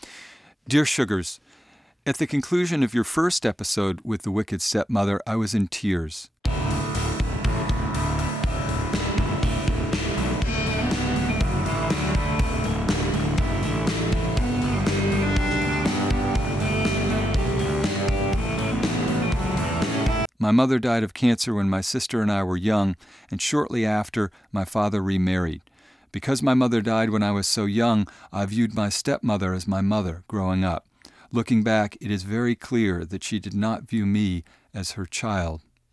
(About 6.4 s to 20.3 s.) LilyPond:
<<
  \new Staff \with { instrumentName = "Cello" } { \time 4/4 \key g \lydian \tempo 4 = 121 r1 | r1 | a8. b4 a16 fis8 e8 fis8 a8~ | a8 r2. r8 |
b8. g4 d'4~ d'16 b8 b8 | a8 a4 a4 r4. | a8. b4 a16 fis8 e8 cis'8 e'8 | }
  \new Staff \with { instrumentName = "Clean electric guitar" } { \time 4/4 \key g \lydian <d, a, d a e'>4 <a, d a e'>8 <d a e'>8 <a, d a e'>4 <d, a, d a e'>8 <d a e'>8 | <d, a, d a e'>4 <a, d a e'>8 <d a e'>8 <a, d a e'>4 <d, a, d a e'>8 <d a e'>8 | d,8 d8 a,8 d8 e'8 d8 a8 e'8 | d,8 d8 a,8 d8 e'8 d8 a8 e'8 |
g,8 b8 g8 b8 g'8 b8 d'8 g'8 | g,8 b8 g8 b8 g'8 b8 d'8 g'8 | a,8 cis'8 a8 cis'8 a'8 cis'8 e'8 a'8 | }
  \new Staff \with { instrumentName = "Picked electric bass" } { \clef bass \time 4/4 \key g \lydian d,,4 d,,8 d,,8 a,,8 d,,8 d,,4 | d,,8 d,,8 d,,8 g,,8 d,,8 d,,8 d,,8 b,,8 | d,,8 d,,8 d,,8 d,,8 fis,,8 a,,8 d,4 | d,,8 d,,8 d,,8 d,,8 fis,,8 a,,8 a,,4 |
g,,8 g,,8 g,,8 g,,8 b,,8 d,8 g,4 | g,,8 g,,8 g,,8 g,,8 b,,8 d,8 g,4 | a,,8 a,,8 a,,8 a,,8 cis,8 e,8 a,4 | }
  \new DrumStaff \with { instrumentName = "Drums" } \drummode { \time 4/4 <hho bd>8 hho8 hho8 <hho bd>8 <hho bd>8 <hho bd>8 hho8 hho8 | <hho bd>8 hho8 <hho sn>8 <hho bd>8 <hho bd>8 <hho bd>8 <hho sn>8 hho8 | <cymc bd>8 hho8 <hho sn>8 hho8 <hho bd>8 hho8 <hho sn>16 sn16 <hho bd>8 | <hho bd>8 hho8 <hho sn>8 hho8 <hho bd>8 hho8 <hho sn>8 <hho bd>8 |
<hho bd>8 hho8 <hho sn>8 hho8 <hho bd>16 sn16 hho8 <hho sn>8 <hho bd>8 | <hho bd>8 hho8 <hho sn>8 hho8 <hho bd>8 hho8 <hho sn>8 <hho bd>8 | <hho bd>8 hho8 <hho sn>8 hho8 <hho bd>8 hho8 <hho sn>8 <hho bd>8 | }
>>